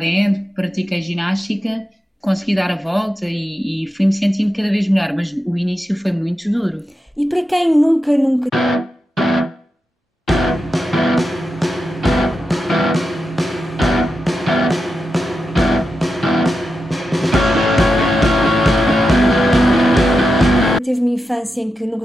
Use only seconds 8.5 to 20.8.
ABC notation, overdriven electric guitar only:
X:1
M:4/4
L:1/8
Q:1/4=137
K:Em
V:1 name="Overdriven electric guitar"
[E,G,B,E] z2 [E,G,B,E] z4 | [E,G,B,E] z2 [E,G,B,E] z4 | [E,G,B,E] z2 [E,G,B,E] z4 | [E,G,B,E] z2 [E,G,B,E] z4 |
[E,G,B,E] z2 [E,G,B,E] z4 | [A,^CEA^c] [A,CEAc] [A,CEAc] [A,CEAc] [A,CEAc] [A,CEAc] [A,CEAc] [A,CEAc] | [G,B,EB] [G,B,EB] [G,B,EB] [G,B,EB] [G,B,EB] [G,B,EB] [G,B,EB] [A,CEA] |]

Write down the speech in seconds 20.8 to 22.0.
teve uma infância em que nunca